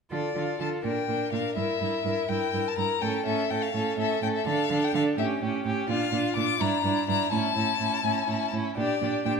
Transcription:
0.11 D3 F4 A4 D5
0.35 D3 F4 A4
0.58 D3 F4 A4 A5
0.82 A#2 D4 A#4 G5
1.08 A#2 D4 A#4
1.32 A#2 D4 A#4 F5
1.56 G2 E4 A#4 E5
1.81 G2 E4 A#4
2.04 G2 E4 A#4
2.29 G2 E4 A#4 G5
2.53 G2 E4 A#4
2.68 A5
2.77 G2 E4 A#4 A#5
3.02 A2 C#4 A4 G5
3.26 A2 C#4 A4 E5
3.50 A2 C#4 A4 G5
3.62 F5
3.74 A2 C#4 A4
3.97 A2 C#4 A4 E5
4.21 A2 C#4 A4 G5
4.36 E5
4.45 D3 D4 A4 F5
4.70 D3 D4 A4
4.84 G5
4.93 D3 D4 A4 F5
5.17 A2 C#4 G4 E5
5.42 A2 C#4 G4
5.65 A2 C#4 G4
5.88 A#2 D4 F4 F5
6.12 A#2 D4 F4
6.36 A#2 D4 F4 D6
6.60 G2 D4 E4 A#5
6.84 G2 D4 E4
7.08 G2 D4 E4 A#5
7.32 A2 C#4 E4 A5
7.56 A2 C#4 E4
7.79 A2 C#4 E4
8.03 A2 C#4 E4
8.28 A2 C#4 E4
8.53 A2 C#4 E4
8.77 A#2 D4 G4 D5
9.01 A#2 D4 G4
9.25 A#2 D4 G4 G5

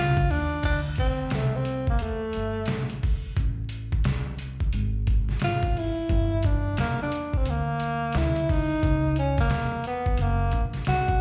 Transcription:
Already playing: C#2 F4
0.17 kick, closed hi-hat
0.30 D#2 D4, open hi-hat
0.63 D2 D4, kick, closed hi-hat, crash
0.96 C4, kick, closed hi-hat
1.30 C2 A3, snare, closed hi-hat
1.56 C4
1.65 closed hi-hat
1.87 A#3, kick
1.99 E2 A3, closed hi-hat
2.33 G1, closed hi-hat
2.66 A#1, snare, closed hi-hat
2.90 closed hi-hat
3.03 kick, open hi-hat
3.24 muted upright bass stroke
3.36 A1, kick, closed hi-hat
3.69 closed hi-hat
3.92 kick
4.04 C2, snare, closed hi-hat
4.39 closed hi-hat
4.60 kick
4.73 G#1, closed hi-hat
5.07 kick, closed hi-hat
5.29 snare
5.39 G#1, snare, closed hi-hat
5.44 F4
5.63 kick, closed hi-hat
5.77 E4, open hi-hat
5.97 muted upright bass stroke
6.09 G1, kick, closed hi-hat
6.43 D4, kick, closed hi-hat
6.77 E2 A#3, snare, closed hi-hat
7.02 D4
7.12 closed hi-hat
7.33 kick
7.38 C4
7.45 D2, closed hi-hat
7.50 A#3
7.80 closed hi-hat
8.13 D2, snare, closed hi-hat
8.17 E4
8.36 closed hi-hat
8.49 D#4, kick, open hi-hat
8.71 muted upright bass stroke
8.83 C#2, kick, closed hi-hat
9.16 C#4, closed hi-hat
9.38 A#3, kick, snare, closed hi-hat
9.50 E2, snare, closed hi-hat
9.84 B3, closed hi-hat
10.06 kick
10.17 F#1 A#3, closed hi-hat
10.52 A#1, kick, closed hi-hat
10.73 snare, closed hi-hat
10.85 C2 F#4, snare, closed hi-hat
11.08 kick, closed hi-hat

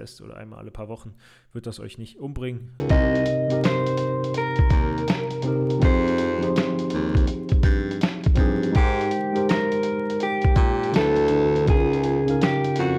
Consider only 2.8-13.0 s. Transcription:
Already playing: C#3 C#4 D#4 F4 A#4
2.88 C2 C3 C4 D#4 G4 D#5, kick, closed hi-hat
2.93 A#4
3.15 closed hi-hat
3.26 closed hi-hat
3.48 C3 C4 D#4 G4, closed hi-hat
3.53 A#4
3.64 C5, snare, closed hi-hat
3.86 closed hi-hat
3.97 closed hi-hat
4.24 closed hi-hat
4.34 A#4, closed hi-hat
4.56 kick, closed hi-hat
4.70 D#2, kick, closed hi-hat
4.98 closed hi-hat
5.08 snare, closed hi-hat
5.31 closed hi-hat
5.42 C3 C4 D#4 G4, closed hi-hat
5.48 A#4
5.70 closed hi-hat
5.79 F3 C4 D#4 G4, kick, closed hi-hat
5.83 F2 G#4 C5
6.08 closed hi-hat
6.18 closed hi-hat
6.39 F3 C4 D#4, closed hi-hat
6.43 G4 G#4
6.56 snare, closed hi-hat
6.79 closed hi-hat
6.90 D#2, closed hi-hat
7.15 kick, closed hi-hat
7.27 closed hi-hat
7.49 kick, closed hi-hat
7.63 G2, kick, closed hi-hat
7.91 closed hi-hat
8.01 snare, closed hi-hat
8.24 kick, closed hi-hat
8.35 G2 F3 C4 D#4, kick, closed hi-hat
8.39 G4 G#4
8.63 closed hi-hat
8.72 G#3 D#4 G4 A#4, kick, closed hi-hat
8.76 G#2 G4 C5
9.01 closed hi-hat
9.11 closed hi-hat
9.33 G#3 D#4 G4 A#4, closed hi-hat
9.37 C5
9.49 A#4, snare, closed hi-hat
9.72 closed hi-hat
9.83 closed hi-hat
10.10 closed hi-hat
10.20 G4, closed hi-hat
10.42 kick, closed hi-hat
10.56 A#2, kick, closed hi-hat
10.84 closed hi-hat
10.92 D3 D4 E4 F#4, snare, closed hi-hat
10.96 D2 A4 B4
11.16 closed hi-hat
11.28 D3 D4 E4, closed hi-hat
11.33 F#4 B4
11.56 closed hi-hat
11.66 C#2 C#3 C#4 D#4 F4 G#4, kick, closed hi-hat
11.71 A#4
11.93 closed hi-hat
12.04 closed hi-hat
12.26 C#3 C#4 D#4 F5, closed hi-hat
12.31 A#4
12.42 G4, snare, closed hi-hat
12.64 closed hi-hat
12.76 F2, closed hi-hat
12.80 F#4

